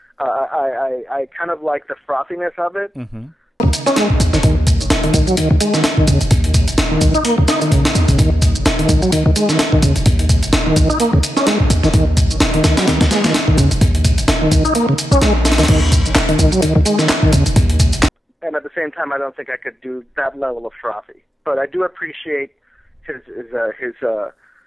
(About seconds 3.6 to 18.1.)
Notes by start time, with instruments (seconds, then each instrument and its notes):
3.63 808-style bass C#2, tonewheel organ C#3
3.73 closed hi-hat, shaker
3.86 tonewheel organ C#4, snare, shaker
3.96 tonewheel organ G#3, snare, closed hi-hat, shaker
4.10 kick
4.20 808-style bass D#2, closed hi-hat, shaker
4.33 808-style bass D#1, tonewheel organ D#3, snare, shaker
4.43 808-style bass D#2, tonewheel organ D#3, kick, closed hi-hat, shaker
4.67 kick, closed hi-hat, shaker
4.80 808-style bass D#1, shaker
4.90 808-style bass D#1, snare, closed hi-hat, shaker
5.03 tonewheel organ D#3, closed hi-hat
5.14 808-style bass C#2, tonewheel organ D#3, kick, closed hi-hat, shaker
5.27 tonewheel organ F#3, shaker
5.37 808-style bass C#2, tonewheel organ D#3, closed hi-hat, shaker
5.50 808-style bass C#2, tonewheel organ D#3
5.60 tonewheel organ G#3, closed hi-hat, shaker
5.74 tonewheel organ D#3, snare, shaker
5.84 snare, closed hi-hat, shaker
5.97 tonewheel organ D#3, kick
6.07 808-style bass D#2, tonewheel organ C#3, closed hi-hat, shaker
6.21 808-style bass D#1, closed hi-hat, shaker
6.31 808-style bass D#2, kick, closed hi-hat, shaker
6.44 closed hi-hat
6.54 kick, closed hi-hat, shaker
6.68 808-style bass D#1, closed hi-hat, shaker
6.78 808-style bass D#1, snare, closed hi-hat, shaker
6.91 tonewheel organ D#3
7.01 808-style bass C#2, kick, closed hi-hat, shaker
7.14 tonewheel organ D#4, shaker
7.25 tonewheel organ A#3, closed hi-hat, shaker
7.38 808-style bass C#2, tonewheel organ C#3
7.48 tonewheel organ D#4, snare, closed hi-hat, shaker
7.61 tonewheel organ D#3, closed hi-hat, shaker
7.72 tonewheel organ C#3, kick, closed hi-hat, shaker
7.85 snare, closed hi-hat
7.95 808-style bass D#2, closed hi-hat, shaker
8.08 808-style bass D#1, tonewheel organ C#3, kick, closed hi-hat, shaker
8.18 808-style bass D#2, tonewheel organ D#3, kick, closed hi-hat, shaker
8.42 kick, closed hi-hat, shaker
8.55 808-style bass D#1, shaker
8.65 808-style bass D#1, snare, closed hi-hat, shaker
8.79 tonewheel organ D#3, closed hi-hat
8.89 808-style bass C#2, tonewheel organ D#3, kick, closed hi-hat, shaker
9.02 tonewheel organ F#3, shaker
9.12 808-style bass C#2, tonewheel organ D#3, closed hi-hat, shaker
9.26 808-style bass C#2, tonewheel organ D#3
9.36 tonewheel organ G#3, closed hi-hat, shaker
9.49 tonewheel organ D#3, snare, shaker
9.59 snare, closed hi-hat, shaker
9.72 tonewheel organ D#3, kick
9.82 808-style bass D#2, tonewheel organ C#3, closed hi-hat, shaker
9.96 808-style bass D#1, closed hi-hat, shaker
10.06 808-style bass D#2, kick, closed hi-hat, shaker
10.19 closed hi-hat
10.29 kick, closed hi-hat, shaker
10.43 808-style bass D#1, closed hi-hat, shaker
10.53 808-style bass D#1, snare, closed hi-hat, shaker
10.66 tonewheel organ D#3
10.76 808-style bass C#2, kick, closed hi-hat, shaker
10.90 tonewheel organ D#4, shaker
11.00 tonewheel organ A#3, closed hi-hat, shaker
11.13 808-style bass C#2, tonewheel organ C#3
11.23 closed hi-hat, shaker
11.37 tonewheel organ C#4, snare, shaker
11.47 tonewheel organ G#3, snare, closed hi-hat, shaker
11.60 kick
11.70 808-style bass D#2, closed hi-hat, shaker
11.83 808-style bass D#1, tonewheel organ D#3, snare, shaker
11.94 808-style bass D#2, tonewheel organ D#3, kick, closed hi-hat, shaker
12.17 kick, closed hi-hat, shaker
12.30 808-style bass D#1, shaker
12.40 808-style bass D#1, snare, closed hi-hat, shaker
12.54 tonewheel organ D#3, closed hi-hat
12.64 808-style bass C#2, tonewheel organ D#3, snare, closed hi-hat, shaker
12.77 tonewheel organ F#3, snare, closed hi-hat, shaker
12.87 808-style bass C#2, tonewheel organ D#3, snare, closed hi-hat, shaker
13.01 808-style bass C#2, tonewheel organ D#3, snare, closed hi-hat
13.11 tonewheel organ G#3, snare, closed hi-hat, shaker
13.24 tonewheel organ D#3, snare, closed hi-hat, shaker
13.34 snare, closed hi-hat, shaker
13.48 tonewheel organ D#3, kick
13.58 808-style bass D#2, tonewheel organ C#3, closed hi-hat, shaker
13.71 808-style bass D#1, closed hi-hat, shaker
13.81 808-style bass D#2, kick, closed hi-hat, shaker
13.95 closed hi-hat
14.05 kick, closed hi-hat, shaker
14.18 808-style bass D#1, closed hi-hat, shaker
14.28 808-style bass D#1, snare, closed hi-hat, shaker
14.41 tonewheel organ D#3
14.51 808-style bass C#2, kick, closed hi-hat, shaker
14.65 tonewheel organ D#4, shaker
14.75 tonewheel organ A#3, closed hi-hat, shaker
14.89 tonewheel organ C#3
14.98 closed hi-hat, shaker
15.11 808-style bass A#1, tonewheel organ C#4, shaker
15.22 808-style bass A#1, tonewheel organ G#3, snare, closed hi-hat, shaker
15.45 snare, closed hi-hat, shaker
15.52 snare, closed hi-hat
15.58 808-style bass D#2, tonewheel organ D#3, snare, closed hi-hat, shaker
15.63 snare, closed hi-hat
15.68 808-style bass D#2, tonewheel organ D#3, kick, closed hi-hat, crash, shaker
15.92 kick, closed hi-hat, shaker
16.05 808-style bass D#1, shaker
16.15 808-style bass D#1, snare, clap, closed hi-hat, shaker
16.29 tonewheel organ D#3, closed hi-hat
16.39 808-style bass C#2, tonewheel organ D#3, kick, closed hi-hat, shaker
16.52 tonewheel organ F#3, shaker
16.62 808-style bass C#2, tonewheel organ D#3, closed hi-hat, shaker
16.75 808-style bass C#2, tonewheel organ D#3
16.85 tonewheel organ G#3, closed hi-hat, shaker
16.99 tonewheel organ D#3, snare, shaker
17.09 snare, clap, closed hi-hat, shaker
17.22 tonewheel organ D#3, kick
17.32 808-style bass D#2, tonewheel organ C#3, closed hi-hat, shaker
17.46 808-style bass D#1, closed hi-hat, shaker
17.56 808-style bass D#2, kick, closed hi-hat, shaker
17.70 closed hi-hat
17.79 kick, closed hi-hat, shaker
17.93 808-style bass D#1, closed hi-hat, shaker
18.03 808-style bass D#1, snare, clap, closed hi-hat, shaker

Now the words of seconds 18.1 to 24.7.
and at the same time, I don't think I could do that level of frothy. But I do appreciate his his uh, his uh, uh,